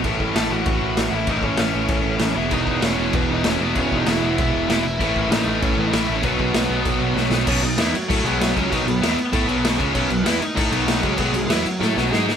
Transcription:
<<
  \new Staff \with { instrumentName = "Lead electric guitar" } { \time 4/4 \key a \lydian \tempo 4 = 194 r4 <a' a''>8 <fis' fis''>2 <e' e''>8 | <dis' dis''>8 <cis' cis''>2. <e' e''>8 | <dis' dis''>4 <cis' cis''>4 <b b'>8 <dis' dis''>8 <cis' cis''>8 <b b'>8 | <cis' cis''>8 <dis' dis''>8 <e' e''>4 <e' e''>4 <e' e''>8 <e' e''>8~ |
<e' e''>4 <dis' dis''>4 <cis' cis''>8 <b b'>16 <dis' dis''>16 <e' e''>8. <cis' cis''>16 | <b b'>2. r4 | \key b \major <cis' cis''>8 <dis' dis''>4 <fis fis'>8 <fis fis'>8 <gis gis'>8 <fis fis'>4 | <dis' dis''>8 <b b'>2. r8 |
<cis' cis''>8 <b b'>4 <dis' dis''>8 <dis' dis''>4 <dis' dis''>8 <fis fis'>8 | <gis gis'>4 <fis fis'>2~ <fis fis'>8 r8 | }
  \new Staff \with { instrumentName = "Distorted electric guitar" } { \time 4/4 \key a \lydian <a, e a cis' e'>2.~ <a, e a cis' e'>8 <a, e a cis' e'>8 | <a, e a cis' e'>2.~ <a, e a cis' e'>8 <e gis b e'>8~ | <e gis b e'>2. <e gis b e'>8 <e gis b e'>8~ | <e gis b e'>2. <e gis b e'>8 r8 |
<a, e a cis' e'>2.~ <a, e a cis' e'>8 <a, e a cis' e'>8 | <b, dis fis b dis'>2.~ <b, dis fis b dis'>8 <b, dis fis b dis'>8 | \key b \major <b, fis b>8 <b, fis>8 <e b e'>8 r8 <a e' a'>8 <b, fis b>4 <cis gis cis'>8 | <b, fis b>8 <b, fis>8 <e b e'>8 r8 <a e' a'>8 <b, fis b>4 <cis gis cis'>8 |
<b, fis b>8 <b, fis>8 <e b e'>8 r8 <a e' a'>8 <b, fis b>4 <cis gis cis'>8 | <b, fis b>8 <b, fis>8 <e b e'>8 r8 <a e' a'>8 <b, fis b>8 <gis dis' gis'>4 | }
  \new Staff \with { instrumentName = "Distorted electric guitar" } { \clef bass \time 4/4 \key a \lydian <a, e a>1 | <a, e a>2.~ <a, e a>8 <e, b, e>8~ | <e, b, e>2.~ <e, b, e>8 <e, b, e>8~ | <e, b, e>2.~ <e, b, e>8 r8 |
<a, e a>1 | <b, fis b>1 | \key b \major <b, fis b>8 <b, fis>8 <e b e'>8 r8 <a e' a'>8 <b, fis b>4 <cis gis cis'>8 | <b, fis b>8 <b, fis>8 <e b e'>8 r8 <a e' a'>8 <b, fis b>4 <cis gis cis'>8 |
<b, fis b>8 <b, fis>8 <e b e'>8 r8 <a e' a'>8 <b, fis b>4 <cis gis cis'>8 | <b, fis b>8 <b, fis>8 <e b e'>8 r8 <a e' a'>8 <b, fis b>8 <gis dis' gis'>4 | }
  \new Staff \with { instrumentName = "Distorted electric guitar" } { \clef bass \time 4/4 \key a \lydian r1 | r1 | <e, b, e>4. <e, b, e>4. <e, b, e>4 | <e, b, e>4. <e, b, e>4. <e, b, e>4 |
<a, e a>4. <a, e a>4. <a, e a>4 | <b, fis b>4. <b, fis b>4. <b, fis b>4 | \key b \major <b, fis b>8 <b, fis>8 <e b e'>8 r8 <a e' a'>8 <b, fis b>4 <cis gis cis'>8 | <b, fis b>8 <b, fis>8 <e b e'>8 r8 <a e' a'>8 <b, fis b>4 <cis gis cis'>8 |
<b, fis b>8 <b, fis>8 <e b e'>8 r8 <a e' a'>8 <b, fis b>4 <cis gis cis'>8 | <b, fis b>8 <b, fis>8 <e b e'>8 r8 <a e' a'>8 <b, fis b>8 <gis dis' gis'>4 | }
  \new Staff \with { instrumentName = "Picked electric bass" } { \clef bass \time 4/4 \key a \lydian a,,8 a,,8 a,,8 a,,8 a,,8 a,,8 a,,8 a,,8 | a,,8 a,,8 a,,8 a,,8 a,,8 a,,8 a,,8 e,,8 | e,,8 e,,8 e,,8 e,,8 e,,8 e,,8 e,,8 e,,8 | e,,8 e,,8 e,,8 e,,8 e,,8 e,,8 e,,8 e,,8 |
a,,8 a,,8 a,,8 a,,8 a,,8 a,,8 a,,8 a,,8 | b,,8 b,,8 b,,8 b,,8 b,,8 b,,8 b,,8 b,,8 | \key b \major b,,8 b,,8 e,8 r8 a,8 b,,4 cis,8 | b,,8 b,,8 e,8 r8 a,8 b,,4 cis,8 |
b,,8 b,,8 e,8 r8 a,8 b,,4 cis,8 | b,,8 b,,8 e,8 r8 a,8 b,,8 gis,4 | }
  \new DrumStaff \with { instrumentName = "Drums" } \drummode { \time 4/4 <cymc bd>8 bd8 <cymc sn>4 <cymc bd>4 <cymc sn>4 | <cymc bd>8 bd8 <cymc sn>4 <cymc bd>4 <cymc sn>4 | <cymc bd>8 bd8 <cymc sn>4 <cymc bd>4 <cymc sn>4 | <cymc bd>8 bd8 <cymc sn>4 <cymc bd>4 <cymc sn>4 |
<cymc bd>8 bd8 <cymc sn>4 <cymc bd>4 <cymc sn>4 | <cymc bd>8 bd8 <cymc sn>4 <cymc bd>4 sn8 sn8 | <cymc bd>8 cymc8 <cymc sn>8 cymc8 <cymc bd>8 cymc8 <cymc sn>8 <cymc bd>8 | <cymc bd>8 cymc8 <cymc sn>8 cymc8 <cymc bd>8 cymc8 <cymc sn>8 <cymc bd>8 |
<cymc bd>8 cymc8 <cymc sn>8 cymc8 <cymc bd>8 cymc8 <cymc sn>8 <cymc bd>8 | <cymc bd>8 cymc8 <cymc sn>8 cymc8 sn8 sn8 sn8 sn8 | }
>>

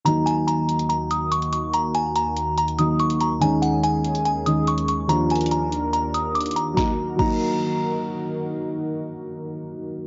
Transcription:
<<
  \new Staff \with { instrumentName = "Synth bell" } { \time 4/4 \key ees \minor \tempo 4 = 143 bes''8 aes''8 bes''4 bes''8 ees'''8 des'''8 des'''8 | bes''8 aes''8 bes''4 bes''8 ees'''8 des'''8 bes''8 | aes''8 ges''8 aes''4 aes''8 ees'''8 des'''8 des'''8 | bes''8 aes''8 bes''4 bes''8 ees'''8 d'''8 bes''8 |
bes''8 r8 bes''2 r4 | r1 | }
  \new Staff \with { instrumentName = "Analog synth pad" } { \time 4/4 \key ees \minor << { <ees bes ges'>1~ | <ees bes ges'>1 | <ees des' aes'>1 | <ees d' bes'>1 |
<ees ees' ges' bes'>1~ | <ees ees' ges' bes'>1 | } \\ { ees,1~ | ees,1~ | ees,1~ | ees,1 |
r1 | r1 | } >> }
  \new Staff \with { instrumentName = "Grand piano" } { \time 4/4 \key ees \minor <ees ges bes ees'>1~ | <ees ges bes ees'>2~ <ees ges bes ees'>8 <ees ges bes ees'>4. | <ees aes des' ees'>2~ <ees aes des' ees'>8 <ees aes des' ees'>4. | <ees, f bes d' f'>1 |
<ges bes ees' ges'>8 r8 <ges bes ees' ges'>2.~ | <ges bes ees' ges'>1 | }
  \new DrumStaff \with { instrumentName = "Drums" } \drummode { \time 4/4 hh8 hh8 hh8 hh16 hh16 hh8 hh8 hh16 hh16 hh8 | hh8 hh8 hh8 hh8 hh16 hh16 hh8 hh16 hh16 hh8 | hh8 hh8 hh8 hh16 hh16 hh8 hh8 hh16 hh16 hh8 | hh8 hh32 hh32 hh32 hh32 hh8 hh8 hh8 hh8 hh32 hh32 hh32 hh32 hh8 |
<bd sn>4 <cymc bd>4 r4 r4 | r4 r4 r4 r4 | }
>>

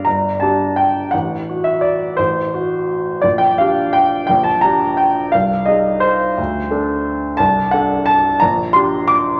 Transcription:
\new Staff \with { instrumentName = "Grand piano" } { \time 3/4 \key g \minor \tempo 4 = 172 << { bes''4 a''4 g''4 | fis''4. e''8 d''4 | c''2. | d''8 g''8 f''4 g''4 |
g''8 a''8 bes''4 g''4 | f''4 ees''4 c''4~ | c''2. | a''4 fis''4 a''4 |
bes''4 c'''4 d'''4 | } \\ { g,,4 <d' g'>2 | a,,4 fis'2 | a,,4 fis'2 | bes,,4 <d' g'>2 |
bes,,4 <d' g'>2 | c,4 <ees' aes'>2 | d,4 <d' a'>2 | c,4 <d' a'>2 |
bes,,4 <d' g'>2 | } >> }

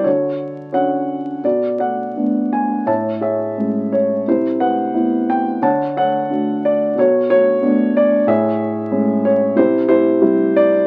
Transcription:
<<
  \new Staff \with { instrumentName = "Grand piano" } { \time 4/4 \key a \major \tempo 4 = 88 << { cis''4 fis''4 d''8 fis''4 gis''8 | a''8 e''4 cis''8 c''8 fis''4 g''8 | a''8 fis''4 d''8 cis''8 cis''4 d''8 | e''4. cis''8 c''8 c''4 d''8 | } \\ { <fis' a'>4 <a' cis''>4 <fis' a'>8 <a' d''>4. | <cis'' e''>8 <gis' cis''>4. <e' g'>8 b'4. | <cis'' fis''>8 <a' cis''>4. <fis' a'>8 <fis' a'>4. | <gis' cis''>2 <e' g'>8 <e' g'>4. | } >> }
  \new Staff \with { instrumentName = "Grand piano" } { \time 4/4 \key a \major d4 <cis' d' fis'>4 b,4 <a b d'>4 | a,4 <gis a cis'>4 c4 <b c' e'>4 | d4 <a d' fis'>4 b,4 <a b d'>4 | a,4 <gis a cis'>4 c4 <g c' e'>4 | }
>>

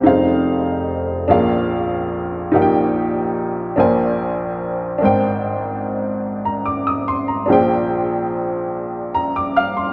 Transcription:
\new Staff \with { instrumentName = "Upright piano" } { \time 6/8 \key bes \mixolydian \tempo 4. = 48 << { r2. | r2. | r4. r16 bes''16 d'''16 ees'''16 c'''16 bes''16~ | bes''16 r4. r16 bes''16 d'''16 <f'' f'''>16 c'''16 | } \\ { <f,, f, ees' aes' c'' f''>4. <bes,, bes, d' aes' bes' f''>4. | <bes,, bes, ees' g' bes' ges'' g''>4. <bes,, bes, d' bes' c'' aes''>4. | <aes,, aes, d' bes' c'' g''>2. | <bes,, bes, d' aes' c'' g''>2. | } >> }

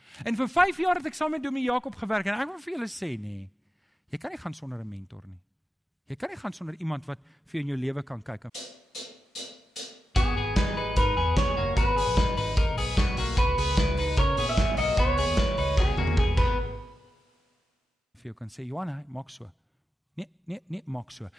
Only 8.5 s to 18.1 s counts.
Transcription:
<<
  \new Staff \with { instrumentName = "Clean electric guitar" } { \time 4/4 \key gis \minor \tempo 4 = 150 r1 | gis'2 b'4 cis''4 | b'4. r2 r8 | b'2 cis''8. e''8. dis''8 |
cis''2 gis'4. b'8 | r1 | }
  \new Staff \with { instrumentName = "Clean electric guitar" } { \time 4/4 \key gis \minor r1 | <b fis'>8 <b gis'>8 <dis' b'>8 <dis' b'>8 <dis' ais'>8 <b gis'>4 <ais fis'>8 | <b fis'>8 <b gis'>8 <dis' b'>8 <dis' b'>8 <dis' ais'>8 <b gis'>8 <b fis'>8 <ais fis'>8 | <b fis'>8 <b gis'>8 <e' b'>8 <dis' b'>8 <cis' ais'>8 <b gis'>4 <ais fis'>8 |
<b fis'>8 <b gis'>8 <e' b'>8 <dis' b'>8 <b gis'>8 <ais fis'>8 <b gis'>8 b8 | r1 | }
  \new Staff \with { instrumentName = "Fingered electric bass" } { \clef bass \time 4/4 \key gis \minor r1 | gis,,8 gis,,4. gis,8 e,8 dis,8 fis,,8 | gis,,8. ais,,8 r16 gis,,4 b,,4 b,,8 | cis,8 cis,4. cis8 ais,8 gis,8 b,,8 |
cis,8. dis,8. cis,4 e,4 gis,,8 | r1 | }
  \new DrumStaff \with { instrumentName = "Drums" } \drummode { \time 4/4 hh4 hh4 hh4 hh4 | <hh bd>4 <hh bd sn>4 <hh bd>4 <hh bd sn>4 | <hh bd>8 hho8 <hh bd sn>8 hho8 <hh bd>8 hho8 <hh bd sn>8 hho8 | <hh bd>8 hho8 <hh bd sn>8 hho8 <hh bd>8 hho8 <hh bd sn>8 hho8 |
<hh bd>8 hho8 <hh bd sn>8 hho8 <bd sn>8 tommh16 tommh16 <bd toml>8 <cymc bd>8 | r4 r4 r4 r4 | }
>>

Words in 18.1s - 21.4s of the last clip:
vir jou kan sê, "Johan, maak so." Nee, nee, nee, maak so.